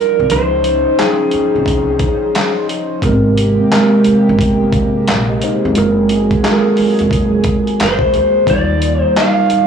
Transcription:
Already playing: F3 G3 D4 D#4 E4 F4 A#4 D5
0.20 C2
0.28 C#2 F3 C#4 D#4 A#4 C5, closed hi-hat
0.38 C5
0.64 closed hi-hat
0.98 F3 C#4 D#4 G#4 G5, snare, clap, closed hi-hat
1.31 muted upright bass stroke, closed hi-hat
1.55 C2
1.66 kick, closed hi-hat
1.99 kick, closed hi-hat
2.35 snare, clap, closed hi-hat
2.69 closed hi-hat
3.02 G#1 C3 G#3 A#3 B3 G4 A#4, kick, closed hi-hat
3.11 C4
3.38 closed hi-hat
3.71 G#3 C4 G4 A#4, snare, clap, closed hi-hat
4.04 muted upright bass stroke, closed hi-hat
4.29 G1
4.39 kick, closed hi-hat
4.73 kick, closed hi-hat
5.08 A#1, snare, clap, closed hi-hat
5.30 G4 D#5
5.42 D#4 C5, closed hi-hat
5.65 F1 C4 G#4
5.75 F#1 F#3 G#3 F4 F#4 G#4 A#4, closed hi-hat
6.09 closed hi-hat
6.31 kick, closed hi-hat
6.44 G#3 F4 F#4 A4, snare, clap, closed hi-hat
6.51 A#4
6.77 muted upright bass stroke, open hi-hat
6.99 F1, closed hi-hat
7.11 kick, closed hi-hat
7.44 kick, closed hi-hat
7.67 closed hi-hat
7.80 F#1 C5, snare, clap, closed hi-hat
7.99 kick
8.14 D2, closed hi-hat
8.47 D#2 G3 A#3 D#4 F4 D5, kick, closed hi-hat
8.82 closed hi-hat
9.02 C5
9.16 G3 D#4 F4 F5, snare, clap, closed hi-hat
9.50 muted upright bass stroke, closed hi-hat

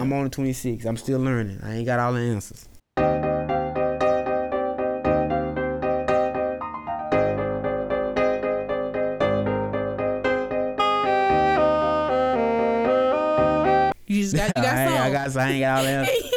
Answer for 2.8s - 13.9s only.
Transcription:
2.97 D#2 D#3 C4 G4 D#5
3.23 C4 G4 D#5
3.49 C4 G4 F5
3.75 C4 G4 D#5
4.01 C4 G4 D#5
4.26 C4 G4 D#5
4.52 C4 G4 D5
4.78 C4 G4 D#5
5.04 D#2 D#3 C4 G4 D#5
5.30 C4 G4 F5
5.56 C4 G4 C5
5.82 C4 G4 D#5
6.08 C4 G4 D#5
6.34 C4 G4 D#5
6.61 A#5 C6 D#6
6.74 C6
6.87 F5 G5 A#5
6.99 D#5 G5
7.12 G#1 G#2 C4 G#4 D#5
7.38 C4 G#4 D5
7.64 C4 G#4 D5
7.90 C4 G#4 D5
8.16 C4 G#4 D#5
8.43 C4 G#4 D#5
8.69 C4 G#4 D5
8.94 C4 G#4 D#5
9.20 G#1 G#2 C4 G#4 D5
9.46 C4 G#4 A#4
9.73 C4 G#4 D5
9.98 C4 G#4 D#5
10.24 C4 G#4 C5
10.51 C4 G#4 D#5
10.78 C4 G#4 D#5
11.03 C4 G4 G#4 D#5
11.29 D#2 D#3 C4 G4 D#5
11.55 C4 D#4 G4 D#5
11.82 C4 G4 F5
12.08 C4 G4 D#5
12.33 A#3 C4 G4 D#5
12.59 C4 G4 D#5
12.85 C4 G4 D#5
13.11 C4 D#4 G4 D#5
13.37 D#2 D#3 C4 G4 D#5
13.64 C4 G4 D#5

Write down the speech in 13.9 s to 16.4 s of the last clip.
You just got you got I, ain't, I got I ain't got all the answers.